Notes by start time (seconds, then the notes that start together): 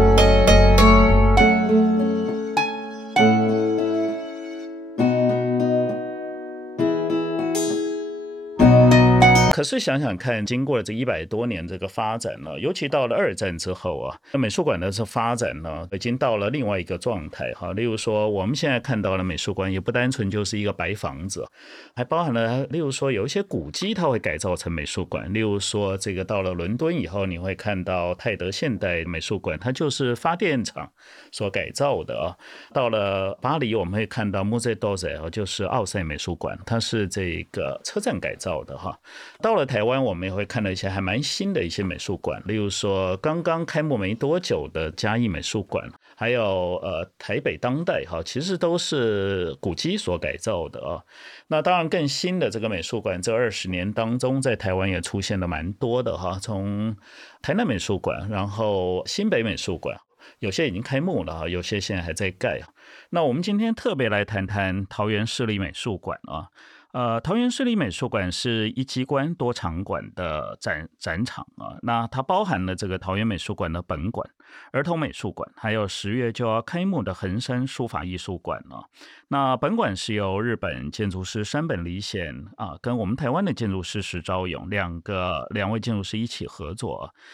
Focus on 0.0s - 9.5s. Already playing: F#1 F#2 F#3 A3 C#4 A4 F#5
0.18 C#4 D#5
0.47 F#1 D#5, muted steel-string acoustic guitar stroke
0.78 A3 C#5
1.09 F#1
1.37 F#2 A3 C#4 A4 F#5
1.69 A3
1.99 C#4
2.28 muted steel-string acoustic guitar stroke
2.57 G#5
3.16 A2 C#4 E4 A4 F#5
3.49 C#4
3.78 E4
4.08 muted steel-string acoustic guitar stroke
4.98 B2 B3 D#4 F#4
5.29 B3
5.60 D#4
5.89 muted steel-string acoustic guitar stroke
6.78 E3 E4 G#4
7.10 E4
7.39 F#4
7.55 G#4
7.70 muted steel-string acoustic guitar stroke
8.58 B1 B2 F#3 B3 D#4 F#4
8.91 D#5
9.20 C#4 F#5
9.35 D#4